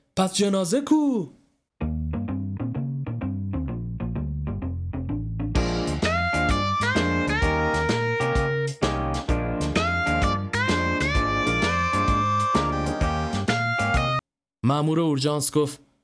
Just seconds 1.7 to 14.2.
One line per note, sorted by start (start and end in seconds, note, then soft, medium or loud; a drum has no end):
1.81 2.13 D#2 medium
1.81 2.10 D#3 medium
1.81 2.10 A#3 medium
2.13 2.28 G2 medium
2.13 2.27 D#3 medium
2.13 2.27 A#3 medium
2.28 2.59 G2 medium
2.28 2.57 D#3 medium
2.28 2.57 C4 medium
2.60 2.75 A#2 medium
2.60 2.74 D#3 medium
2.60 2.74 C4 medium
2.75 3.06 C#3 medium
2.75 3.03 D#3 medium
2.75 3.04 A#3 medium
3.07 3.22 A#2 medium
3.07 3.20 D#3 medium
3.07 3.20 A#3 medium
3.21 3.53 G2 medium
3.21 3.50 D#3 medium
3.21 3.50 C4 medium
3.53 3.69 D#2 medium
3.53 3.67 D#3 medium
3.53 3.67 C4 medium
3.68 4.00 A#1 medium
3.68 3.97 A#2 medium
3.68 3.97 F3 medium
4.00 4.15 A#1 medium
4.00 4.14 A#2 medium
4.00 4.14 F3 medium
4.16 4.46 D2 medium
4.16 4.44 A#2 medium
4.16 4.44 G3 medium
4.47 4.62 G1 medium
4.47 4.61 A#2 medium
4.47 4.61 G3 medium
4.62 4.93 F1 medium
4.62 4.91 F2 medium
4.62 4.91 C3 medium
4.93 5.08 F1 medium
4.93 5.07 F2 medium
4.93 5.07 C3 medium
5.09 5.54 A1 medium
5.09 5.37 F2 medium
5.09 5.38 D3 medium
5.40 5.54 F2 medium
5.40 5.54 D3 medium
5.55 5.79 A#1 medium
5.55 5.91 A#2 medium
5.55 5.84 F3 medium
5.55 5.92 F3 medium
5.55 5.84 G#3 medium
5.55 5.92 G#3 loud
5.55 5.84 A#3 medium
5.55 5.84 D4 medium
5.55 5.92 D4 loud
5.55 5.84 F4 medium
5.55 kick loud
5.55 crash medium
5.87 5.98 D2 medium
5.87 closed hi-hat medium
6.02 6.25 F2 medium
6.02 snare loud
6.02 closed hi-hat medium
6.06 6.51 F5 loud
6.33 6.45 D#2 medium
6.33 6.59 A#2 medium
6.33 6.58 F3 medium
6.33 6.58 G#3 medium
6.33 6.58 D4 medium
6.33 closed hi-hat medium
6.49 6.72 G2 medium
6.49 6.83 D5 medium
6.49 kick loud
6.49 closed hi-hat medium
6.80 6.91 G#2 medium
6.80 7.25 C5 medium
6.80 snare soft
6.80 closed hi-hat medium
6.95 7.18 F2 medium
6.95 7.31 A#2 medium
6.95 7.24 F3 medium
6.95 7.32 F3 medium
6.95 7.24 G#3 medium
6.95 7.32 G#3 medium
6.95 7.24 A#3 medium
6.95 7.24 D4 medium
6.95 7.32 D4 medium
6.95 7.24 F4 medium
6.95 snare loud
6.95 closed hi-hat medium
7.27 7.38 D2 loud
7.27 8.64 A#4 medium
7.27 closed hi-hat medium
7.41 7.65 D#2 medium
7.41 7.70 D#3 medium
7.41 7.78 D#3 medium
7.41 7.70 G3 medium
7.41 7.78 A#3 medium
7.41 7.70 A#3 medium
7.41 7.78 C#4 medium
7.41 7.71 C#4 medium
7.41 7.71 D#4 medium
7.41 7.78 G4 medium
7.41 kick loud
7.41 closed hi-hat medium
7.73 7.85 D#2 medium
7.73 snare soft
7.73 closed hi-hat medium
7.89 8.12 A#2 medium
7.89 snare loud
7.89 closed hi-hat medium
8.20 8.31 C3 medium
8.20 8.45 D#3 medium
8.20 8.45 A#3 medium
8.20 8.45 C#4 medium
8.20 8.45 G4 medium
8.20 closed hi-hat medium
8.35 8.69 C#3 medium
8.35 kick loud
8.35 closed hi-hat medium
8.67 closed hi-hat medium
8.82 9.16 C2 medium
8.82 9.18 D#3 medium
8.82 9.10 D#3 medium
8.82 9.11 G3 medium
8.82 9.11 A#3 medium
8.82 9.18 A#3 medium
8.82 9.11 C#4 medium
8.82 9.19 C#4 medium
8.82 9.11 D#4 medium
8.82 9.19 G4 loud
8.82 snare loud
8.82 closed hi-hat medium
9.14 snare soft
9.14 closed hi-hat medium
9.28 9.52 A#1 medium
9.28 9.65 A#2 medium
9.28 10.59 F3 medium
9.28 9.65 F3 medium
9.28 10.59 G#3 medium
9.28 9.65 G#3 medium
9.28 10.59 A#3 medium
9.28 10.60 D4 medium
9.28 9.65 D4 loud
9.28 10.60 F4 medium
9.28 kick loud
9.28 closed hi-hat medium
9.60 9.71 D2 medium
9.60 snare soft
9.60 closed hi-hat medium
9.75 9.98 F2 medium
9.75 10.24 F5 loud
9.75 snare loud
9.75 closed hi-hat medium
10.06 10.18 D#2 medium
10.06 10.32 A#2 medium
10.06 10.31 F3 medium
10.06 10.31 G#3 medium
10.06 10.31 D4 medium
10.06 closed hi-hat medium
10.22 10.45 G2 medium
10.22 10.32 D5 medium
10.22 kick loud
10.22 closed hi-hat medium
10.53 10.65 G#2 medium
10.53 10.97 C5 medium
10.53 closed hi-hat medium
10.68 10.92 F2 medium
10.68 11.04 A#2 medium
10.68 11.04 F3 medium
10.68 11.05 G#3 medium
10.68 11.05 D4 loud
10.68 snare loud
10.68 closed hi-hat medium
11.00 11.11 D2 medium
11.00 12.83 D5 medium
11.00 snare soft
11.00 closed hi-hat medium
11.14 11.38 G#1 medium
11.14 11.51 A#2 medium
11.14 11.51 F3 medium
11.14 11.51 G#3 loud
11.14 11.51 D4 medium
11.14 kick medium
11.14 closed hi-hat medium
11.46 11.58 A#1 medium
11.46 11.60 F3 medium
11.46 11.60 G#3 medium
11.46 11.60 A#3 medium
11.46 11.60 D4 medium
11.46 11.60 F4 medium
11.46 closed hi-hat medium
11.62 11.85 F2 medium
11.62 11.92 C5 loud
11.62 snare loud
11.62 closed hi-hat medium
11.93 12.04 G2 medium
11.93 12.18 A#2 medium
11.93 12.18 F3 medium
11.93 12.18 G#3 medium
11.93 12.18 D4 medium
11.93 12.58 C5 medium
11.93 closed hi-hat medium
12.08 12.42 G#2 medium
12.08 kick loud
12.08 closed hi-hat medium
12.40 closed hi-hat medium
12.54 12.89 D2 medium
12.54 12.91 A#2 medium
12.54 12.91 F3 medium
12.54 12.91 G#3 medium
12.54 12.91 D4 medium
12.54 12.71 A#4 medium
12.54 snare loud
12.54 closed hi-hat medium
12.72 13.01 G4 medium
12.85 12.99 D#3 medium
12.85 13.00 G3 medium
12.85 13.00 A#3 medium
12.85 13.00 C#4 medium
12.85 13.00 D#4 medium
12.85 closed hi-hat medium
13.01 13.24 D#2 medium
13.01 13.37 D#3 medium
13.01 13.38 A#3 loud
13.01 13.38 C#4 medium
13.01 13.38 G4 medium
13.01 13.40 G4 loud
13.01 kick loud
13.01 closed hi-hat medium
13.33 13.44 G2 medium
13.33 snare soft
13.33 closed hi-hat medium
13.48 13.71 A#2 medium
13.48 13.97 F5 loud
13.48 snare loud
13.48 closed hi-hat medium
13.78 13.91 G#2 medium
13.78 14.04 D#3 medium
13.78 14.04 A#3 medium
13.78 14.04 C#4 medium
13.78 14.04 G4 medium
13.78 closed hi-hat medium
13.94 14.17 C3 medium
13.94 14.19 D#5 loud
13.94 kick loud
13.94 closed hi-hat medium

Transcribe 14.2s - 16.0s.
مامور اورژانس گفت.